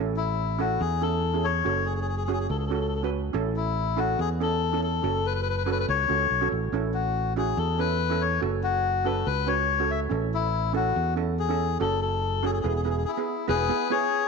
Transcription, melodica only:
0.17 0.60 E4 medium
0.60 0.82 F#4 medium
0.81 1.02 G#4 medium
1.02 1.46 A4 medium
1.44 1.88 C#5 medium
1.86 1.93 G#4 medium
1.95 2.00 G#4 medium
2.01 2.07 G#4 medium
2.08 2.15 G#4 medium
2.17 2.23 G#4 medium
2.25 2.31 G#4 medium
2.33 2.39 G#4 medium
2.40 2.47 G#4 medium
2.50 2.57 A4 medium
2.59 2.65 A4 medium
2.66 2.71 A4 medium
2.73 2.79 A4 medium
2.81 2.87 A4 medium
2.88 2.94 A4 medium
2.96 3.02 A4 medium
3.04 3.10 A4 medium
3.57 4.00 E4 medium
3.99 4.20 F#4 medium
4.20 4.29 G#4 medium
4.42 4.81 A4 medium
4.83 5.27 A4 medium
5.26 5.33 B4 medium
5.35 5.41 B4 medium
5.42 5.48 B4 medium
5.49 5.56 B4 medium
5.57 5.63 B4 medium
5.65 5.70 B4 medium
5.72 5.78 B4 medium
5.80 5.86 B4 medium
5.89 6.48 C#5 loud
6.94 7.33 F#4 medium
7.37 7.59 G#4 medium
7.58 7.80 A4 medium
7.79 8.23 B4 medium
8.21 8.41 C#5 medium
8.63 9.07 F#4 medium
9.05 9.27 A4 medium
9.26 9.48 B4 medium
9.48 9.91 C#5 medium
9.91 10.00 E5 medium
10.34 10.73 E4 medium
10.75 11.14 F#4 medium
11.39 11.78 G#4 medium
11.81 12.00 A4 medium
12.02 12.45 A4 medium
12.45 12.51 G#4 medium
12.53 12.59 G#4 soft
12.61 12.67 G#4 medium
12.68 12.74 G#4 soft
12.75 12.81 G#4 medium
12.83 12.89 G#4 soft
12.90 12.96 G#4 soft
12.97 13.03 G#4 soft
13.05 13.46 E4 soft
13.05 13.11 G#4 medium
13.13 13.19 G#4 soft
13.48 13.88 G#4 medium
13.48 13.92 B4 medium
13.91 14.28 G#4 medium
13.91 14.28 C#5 medium

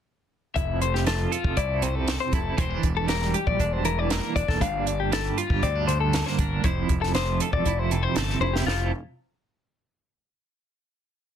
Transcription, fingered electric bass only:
0.56 1.25 F1 medium
1.44 1.54 F1 medium
1.57 2.16 C2 medium
2.33 2.52 F1 medium
2.58 2.78 E1 medium
2.83 3.33 E1 medium
3.47 3.57 A#1 medium
3.59 4.19 E1 medium
4.36 4.46 E1 medium
4.48 4.61 E1 medium
4.61 5.30 G1 medium
5.50 5.60 G1 medium
5.63 6.22 D2 medium
6.39 6.58 G1 medium
6.64 6.84 F1 medium
6.90 7.39 F1 medium
7.53 7.63 E1 medium
7.66 8.05 F1 medium
8.16 8.39 G1 medium
8.40 8.64 F1 medium
8.66 8.90 F1 medium

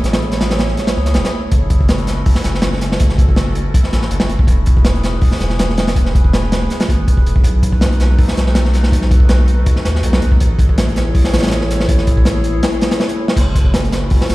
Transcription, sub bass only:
0.04 0.76 A1 loud
0.96 1.16 C#2 loud
1.15 1.24 E1 medium
1.52 2.24 F#1 loud
2.26 2.35 F#1 medium
2.44 2.99 F#1 medium
3.00 3.73 F#1 loud
3.92 4.09 A1 medium
4.11 4.28 F#1 medium
4.29 4.46 F#1 medium
4.47 5.20 E1 loud
5.22 5.31 E1 medium
5.41 5.95 E1 medium
5.96 6.69 E1 medium
6.89 7.05 G#1 medium
7.08 7.24 E1 medium
7.26 7.43 E1 medium
7.44 8.17 B1 loud
8.19 8.27 B1 medium
8.37 8.91 B1 medium
8.92 9.65 B1 loud
9.85 10.02 D#2 loud
10.03 10.20 B1 medium
10.22 10.39 B1 medium
10.41 11.14 A1 loud
11.15 11.23 A1 medium
11.33 11.87 A1 loud
11.89 12.61 A1 loud
13.37 14.09 F#1 loud
14.11 14.20 F#1 medium
14.29 14.35 F#1 medium

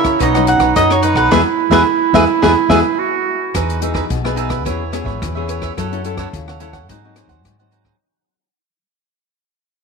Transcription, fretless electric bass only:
0.21 0.56 B1 medium
0.58 0.72 B1 medium
0.76 1.12 F#2 medium
1.14 1.27 B1 medium
1.32 1.42 E2 medium
1.70 1.82 E2 medium
2.13 2.24 E2 medium
2.43 2.54 E2 medium
2.69 2.80 E2 medium
3.55 4.02 E2 medium
4.10 4.66 B1 medium
4.66 5.01 E2 medium
5.04 5.23 G#1 medium
5.22 5.69 E2 medium
5.78 6.25 F#2 medium
6.33 6.89 D#2 medium
6.89 7.25 G#2 medium
7.27 7.45 D#2 medium
7.45 7.92 G#2 medium

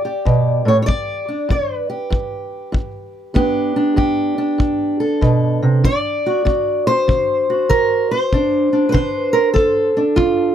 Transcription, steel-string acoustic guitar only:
0.00 0.21 C3 medium
0.00 0.67 D5 loud
0.05 1.28 G4 soft
0.25 0.65 B2 medium
0.65 0.87 A2 medium
0.65 0.76 C#5 medium
0.82 0.86 C#5 medium
0.82 1.89 D5 loud
0.87 1.45 G2 medium
1.28 1.51 D4 soft
1.49 2.07 G2 medium
1.49 3.35 B4 medium
1.90 3.35 G4 soft
2.10 2.69 G2 medium
2.72 3.31 G2 medium
3.34 3.93 G2 medium
3.34 5.84 B3 medium
3.34 3.76 D4 medium
3.34 3.96 G4 medium
3.76 4.38 D4 medium
3.96 4.55 G2 medium
3.96 5.00 G4 medium
4.38 7.69 D4 medium
4.58 5.17 G2 medium
5.00 5.81 A4 medium
5.21 5.62 B2 medium
5.62 5.84 C3 medium
5.84 6.42 D3 medium
5.84 6.87 D5 loud
6.26 6.45 F#4 soft
6.45 7.03 D3 medium
6.45 7.48 F#4 soft
6.87 8.10 C5 medium
7.08 7.66 D3 medium
7.50 8.30 F#4 soft
7.69 8.27 D3 medium
7.69 8.10 A#4 loud
8.11 8.91 C5 medium
8.33 8.90 D3 medium
8.33 8.72 D4 soft
8.73 9.96 D4 soft
8.89 9.32 B4 medium
8.89 9.96 C5 medium
8.94 9.52 D3 medium
9.33 9.53 A#4 medium
9.54 10.13 D3 medium
9.54 10.55 A4 medium
9.97 10.55 D4 medium
10.16 10.55 D3 medium
10.16 10.55 F4 medium

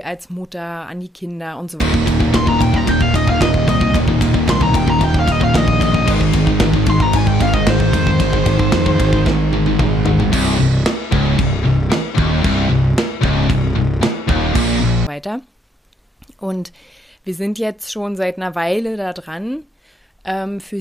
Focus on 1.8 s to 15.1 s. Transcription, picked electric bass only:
1.80 2.05 D#1 medium
2.07 2.32 D#1 medium
2.34 2.59 D#1 medium
2.60 2.85 D#1 loud
2.87 3.12 D#1 loud
3.14 3.39 D#1 loud
3.41 3.66 D#1 medium
3.68 3.92 C2 medium
3.94 4.19 D#1 medium
4.21 4.46 D#1 medium
4.48 4.72 C2 medium
4.74 4.99 D#1 medium
5.01 5.50 D#1 loud
5.55 6.04 A#1 medium
6.07 6.32 G#1 medium
6.34 6.59 G#1 medium
6.61 6.85 G#1 medium
6.87 7.12 G#1 medium
7.13 7.38 G#1 loud
7.40 7.65 G#1 loud
7.68 7.92 G#1 medium
7.93 8.18 F2 medium
8.20 8.45 G#1 medium
8.46 8.71 G#1 medium
8.73 8.97 F2 medium
9.00 9.24 G#1 loud
9.26 9.75 G#1 loud
9.80 10.28 G#1 medium
10.33 10.57 C1 medium
10.60 10.84 C1 medium
11.12 11.37 C#1 medium
11.39 11.63 C1 medium
11.66 11.90 C1 medium
11.91 muted picked electric bass stroke soft
12.18 12.43 D#1 medium
12.44 12.69 C1 medium
12.70 12.95 C1 medium
13.24 13.48 C#1 medium
13.50 13.75 C1 medium
13.76 14.01 C1 medium
14.04 muted picked electric bass stroke soft
14.29 14.54 D#1 loud
14.56 14.80 A#1 medium
14.83 15.07 A#1 medium

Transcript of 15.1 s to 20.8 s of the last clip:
weiter. Und wir sind jetzt schon seit einer Weile da dran, ähm, für